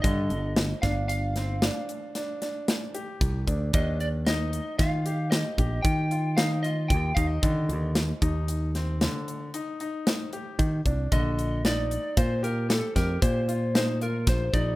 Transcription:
<<
  \new Staff \with { instrumentName = "Lead electric guitar" } { \time 7/4 \key ees \major \tempo 4 = 114 ees''4. f''8 f''4. r2. r8 | ees''8 d''8 ees''4 f''4 ees''4 g''4 f''8 ees''8 g''8 f''16 ees''16~ | ees''2.~ ees''8. r2. r16 | ees''4 d''4 c''8 bes'8 a'8 bes'8 c''4 c''8 bes'8 c''8 d''8 | }
  \new Staff \with { instrumentName = "Grand piano" } { \time 7/4 \key ees \major d4 r8 d'4 c'8 d'4 d'8 d'4 g'4 d'8 | d'4 ees'4 f'8 g'4 g'4 f'8 ees'8 f'4 ees'8 | d4 r8 ees'4 c'8 d4 ees'8 ees'4 g'4 d'8 | d4 ees'4 f'8 g'4 g'4 f'8 ees'8 f'4 ees'8 | }
  \new Staff \with { instrumentName = "Picked electric bass" } { \clef bass \time 7/4 \key ees \major g,8 g,,4 g,,2 r2 r8 c,8 d,8 | ees,2 ees4. bes,,8 ees2 ees,8 ees,8 | ees8 ees,4 ees,2 r2 r8 ees8 c,8 | bes,,2 bes,4. f,8 bes,2 bes,,8 bes,,8 | }
  \new DrumStaff \with { instrumentName = "Drums" } \drummode { \time 7/4 <hh bd>8 hh8 <hh sn>8 <hh bd sn>8 hh8 <hh sn>8 <hh sn>8 hh8 <hh sn>8 <hh sn>8 <hh sn>8 hh8 <hh bd>8 <hh bd>8 | <hh bd>8 hh8 <hh sn>8 hh8 <hh bd sn>8 hh8 <hh sn>8 <hh bd>8 <hh bd>8 hh8 <hh sn>8 hh8 <hh bd>8 <hh bd>8 | <hh bd>8 hh8 <hh sn>8 <hh bd>8 hh8 <hh sn>8 <hh sn>8 hh8 hh8 hh8 <hh sn>8 hh8 <hh bd>8 <hh bd>8 | <hh bd>8 hh8 <hh sn>8 hh8 <hh bd>8 hh8 <hh sn>8 <hh bd sn>8 <hh bd>8 hh8 <hh sn>8 hh8 <hh bd sn>8 <hh bd>8 | }
>>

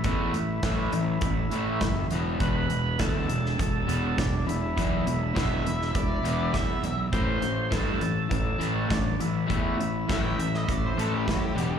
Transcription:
<<
  \new Staff \with { instrumentName = "Lead electric guitar" } { \time 4/4 \key e \minor \tempo 4 = 102 r1 | r1 | r4 e''4 d''4 e''8. r16 | r1 |
r4 g''8 e''16 dis''16 d''16 c''16 a'16 g'16 g'8. r16 | }
  \new Staff \with { instrumentName = "Tonewheel organ" } { \time 4/4 \key e \minor e'2.~ e'8 r8 | b'4 a'4 a'4 d'8 e'8~ | e'2.~ e'8 r8 | c''4 a'4 a'4 d'8 e'8~ |
e'2.~ e'8 r8 | }
  \new Staff \with { instrumentName = "Overdriven electric guitar" } { \clef bass \time 4/4 \key e \minor <a, e a>8 <a, e>8 <a, e a>8 <a, e>8 <a, e>8 <a, e a>8 <a, e>8 <e, b, e>8 | <e, b, e>8 <e, b,>8 <e, b, e>8 <e, b,>8 <e, b,>8 <e, b, e>8 <e, b,>8 <e, b,>8 | <e, b, e>8 <e, b,>8 <e, b, e>8 <e, b,>8 <e, b,>8 <e, b, e>8 <e, b,>8 <e, b,>8 | <a, e a>8 <a, e>8 <a, e a>8 <a, e>8 <a, e>8 <a, e a>8 <a, e>8 <a, e>8 |
<a, e a>8 <a, e>8 <a, e a>8 <a, e>8 <a, e>8 <a, e a>8 <a, e>8 <e, b, e>8 | }
  \new Staff \with { instrumentName = "Overdriven electric guitar" } { \clef bass \time 4/4 \key e \minor <a, e a>8 <a, e>8 <a, e a>8 <a, e>8 <a, e>8 <a, e a>8 <a, e>8 <e, b, e>8 | <e, b, e>8 <e, b,>8 <e, b, e>8 <e, b,>8 <e, b,>8 <e, b, e>8 <e, b,>8 <e, b,>8 | <e, b, e>8 <e, b,>8 <e, b, e>8 <e, b,>8 <e, b,>8 <e, b, e>8 <e, b,>8 <e, b,>8 | <a, e a>8 <a, e>8 <a, e a>8 <a, e>8 <a, e>8 <a, e a>8 <a, e>8 <a, e>8 |
<a, e a>8 <a, e>8 <a, e a>8 <a, e>8 <a, e>8 <a, e a>8 <a, e>8 <e, b, e>8 | }
  \new Staff \with { instrumentName = "Fingered electric bass" } { \clef bass \time 4/4 \key e \minor e,8 a,,8 a,,8 a,,8 a,,8 a,,8 fis,,8 e,,8 | e,,8 e,,8 d,8 e,,8 e,,8 e,,8 e,,8 e,,8 | b,,8 e,,8 e,,8 e,,8 e,,8 e,,8 e,8 b,,8 | a,,8 a,,8 g,8 a,,8 a,,8 a,,8 a,,8 a,,8 |
e,8 a,,8 a,,8 a,,8 a,,8 a,,8 a,8 e,,8 | }
  \new DrumStaff \with { instrumentName = "Drums" } \drummode { \time 4/4 <hh bd>8 hh8 <hh bd sn>8 hh8 <hh bd>8 hh8 <hh bd sn>8 hh8 | <hh bd>8 hh8 <hh bd sn>8 hh16 sn16 <hh bd>8 hh8 <hh bd sn>8 hh8 | <hh bd>8 hh8 <hh bd sn>8 hh16 sn16 <hh bd>8 hh8 <hh bd sn>8 hh8 | <hh bd>8 hh8 <hh bd sn>8 hh8 <hh bd>8 hh8 <hh bd sn>8 hh8 |
<hh bd>8 hh8 <hh bd sn>8 hh16 sn16 <hh bd>8 hh8 <hh bd sn>8 hh8 | }
>>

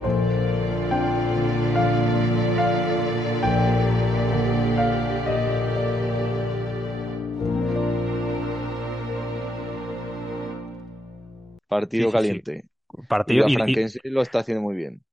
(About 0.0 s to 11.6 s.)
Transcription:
<<
  \new Staff \with { instrumentName = "Violin section" } { \time 4/4 \key bes \major \tempo 4 = 62 d''1~ | d''2.~ d''8. r16 | bes'1 | }
  \new Staff \with { instrumentName = "Grand piano" } { \time 4/4 \key bes \major c''4 g''4 f''4 f''4 | g''4. f''8 ees''8 d''8 r4 | <bes,, bes, c' d' f' bes' d''>1 | }
  \new Staff \with { instrumentName = "Grand piano" } { \time 4/4 \key bes \major bes,,4 <c' d' f'>2. | bes,,4 <d bes g'>2. | r1 | }
  \new Staff \with { instrumentName = "Viola section" } { \time 4/4 \key bes \major << { f'1 | g'2.~ g'8. r16 | d'1 | } \\ { d1~ | d2.~ d8. r16 | c'1 | } >> }
  \new Staff \with { instrumentName = "Harp" } { \time 4/4 \key bes \major c'1 | r1 | <bes, bes c' d' f' d''>1 | }
  \new Staff \with { instrumentName = "Harp" } { \time 4/4 \key bes \major bes,8 c'8 f'8 d8 f8 c'8 f'4 | bes,8 bes8 g'4 bes,8 bes8 g'8 d'8~ | d'1 | }
  \new Staff \with { instrumentName = "Cello section" } { \clef bass \time 4/4 \key bes \major bes,1~ | bes,2.~ bes,8. r16 | bes,1 | }
>>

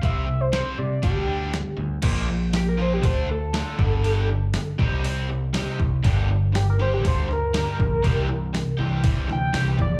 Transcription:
<<
  \new Staff \with { instrumentName = "Analog synth lead" } { \time 4/4 \key g \minor \tempo 4 = 120 e''8. c''16 c''8 d''8 g'4. r8 | r4 g'16 bes'16 c''16 g'16 c''8 a'4.~ | a'4. r2 r8 | r4 g'16 bes'16 c''16 g'16 c''8 bes'4.~ |
bes'4. r4 g''4 d''16 d''16 | }
  \new Staff \with { instrumentName = "Overdriven electric guitar" } { \time 4/4 \key g \minor r1 | <f bes c' f'>8 r4 <f bes c' f'>8 r4 <d a d' f'>8 r8 | <g bes d' g'>8 r4 <g c' ees' g'>8 r4 <g c' ees' g'>8 r8 | <g bes d' g'>8 r4 <g bes d' g'>8 r4 <g bes d' g'>8 r8 |
<e g c' g'>8 r4 <e g c' g'>8 r4 <e g c' g'>8 r8 | }
  \new Staff \with { instrumentName = "Overdriven electric guitar" } { \clef bass \time 4/4 \key g \minor <c g c'>8 <c g>8 <c g c'>8 <c g>8 <d g d'>8 <d g d'>8 <d g>8 <d g>8 | <bes, f bes>8 <bes, f>8 <bes, f>8 <bes, f>8 <d a d'>8 <d a>8 <d a>8 <g, d g>8 | <g, d g>8 <g, d>8 <g, d>8 <c g c'>8 <c g c'>8 <c g>8 <c g>8 <c g>8 | <g, d g>8 <g, d>8 <g, d>8 <g, d>8 <g, d g>8 <g, d>8 <g, d>8 <g, d>8 |
<c e g>8 <c e>8 <c e>8 <c e>8 <c e g>8 <c e>8 <c e>8 <c e>8 | }
  \new Staff \with { instrumentName = "Picked electric bass" } { \clef bass \time 4/4 \key g \minor c,4. c8 d,4. d,8 | bes,,2 d,4. g,,8~ | g,,4. c,2 c,8 | g,,2 d,4. bes,,8 |
c,4. c,4 d,8 c,8 bes,,8 | }
  \new DrumStaff \with { instrumentName = "Drums" } \drummode { \time 4/4 <hho bd>4 <hho sn>4 <hho bd>4 <hho sn>4 | <cymc hho bd>4 <hho sn>8 sn8 <hho bd>4 <hho sn>8 bd8 | hho4 <hho sn>8 bd8 hho4 <hho sn>8 bd8 | <hho bd>4 <hho sn>8 sn8 <hho bd>8 sn8 <hho sn>8 bd8 |
<hho bd>4 <hho sn>4 <hho bd>8 sn8 <hho sn>8 bd8 | }
>>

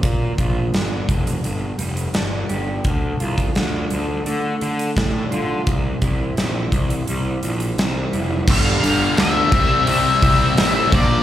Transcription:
<<
  \new Staff \with { instrumentName = "Lead electric guitar" } { \time 4/4 \key g \dorian \tempo 4 = 85 r1 | r1 | r1 | f''4 e''4 e''4. d''8 | }
  \new Staff \with { instrumentName = "Clean electric guitar" } { \time 4/4 \key g \dorian bes,8 f'8 d'8 d8 g,8 g8 d'8 g'8 | d8 f'8 d'8 d8 a8 d8 d'8 f'8 | c8 e'8 c'8 e8 g8 e8 c'8 e'8 | r1 | }
  \new Staff \with { instrumentName = "Distorted electric guitar" } { \clef bass \time 4/4 \key g \dorian r1 | r1 | r1 | <g, d g>8 <g, d g>8 <g, d g>8 <c g c'>8 <c g c'>8 <c g c'>8 <c g c'>8 <bes, f bes>8 | }
  \new Staff \with { instrumentName = "Picked electric bass" } { \clef bass \time 4/4 \key g \dorian bes,8 bes,,8 g,,8 f,,8 g,,8 f,,8 g,,8 g,,8 | d,8 c,8 d,8 d,8 d8 d8 a,8 d8 | c,8 c,8 bes,,8 c,8 c,8 bes,,8 c,8 f,,8 | g,,8 g,,8 d,8 c,8 c,8 c,8 a,,8 bes,,8 | }
  \new DrumStaff \with { instrumentName = "Drums" } \drummode { \time 4/4 <hh bd>8 <hh bd>8 <hh sn>8 <hh bd>16 hh16 hh8 hh16 hh16 <hh sn>8 hh8 | <hh bd>8 hh16 <hh bd>16 <hh sn>8 hh8 hh8 hh16 hh16 <hh bd sn>8 hh8 | <hh bd>8 <hh bd>8 <hh sn>8 <hh bd>16 hh16 hh8 hh16 hh16 <hh sn>8 hh8 | <cymc bd>8 hho8 <hho sn>8 <hho bd>8 hho8 <hho bd>8 <hho sn>8 <hho bd>8 | }
>>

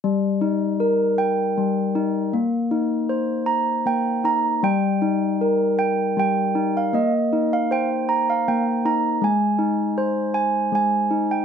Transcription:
\new Staff \with { instrumentName = "Handbells" } { \time 3/4 \key ees \major \tempo 4 = 78 << { r2. | r2 g''8 bes''8 | g''2 g''8. f''16 | ees''8. f''16 g''8. f''16 g''8 bes''8 |
aes''4. r8 aes''8. g''16 | } \\ { g8 ees'8 bes'8 g''8 g8 ees'8 | bes8 ees'8 c''8 bes''8 bes8 ees'8 | g8 ees'8 bes'8 g''8 g8 ees'8 | bes8 ees'8 c''8 bes''8 bes8 ees'8 |
aes8 ees'8 c''8 aes''8 aes8 ees'8 | } >> }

